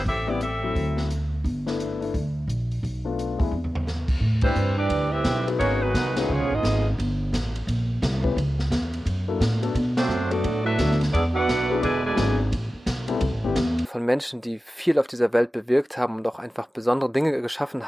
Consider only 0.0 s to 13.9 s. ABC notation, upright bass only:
X:1
M:4/4
L:1/8
Q:"Swing" 1/4=174
K:Ador
V:1 name="Upright bass" clef=bass
A,,,4 D,,4 | G,,,4 D,,2 _B,,,2 | B,,,3 _E,, =E,,4 | A,,2 G,,2 D,,2 B,,,2 |
_A,,,2 C,,2 (3^C,, B,,, ^G,,, G,,,2 | G,,,2 A,,,2 _B,,,2 C,,2 | ^C,,2 E,,2 F,,2 A,,2 | B,,2 F,,2 A,,2 D,,2 |
E,,2 B,,,2 E,,,2 ^G,,,2 | A,,, z B,,,2 (3C,, A,,, G,,, E,,2 |]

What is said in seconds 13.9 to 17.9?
von Menschen, die viel auf dieser Welt bewirkt haben und auch einfach besondere Dinge geschaffen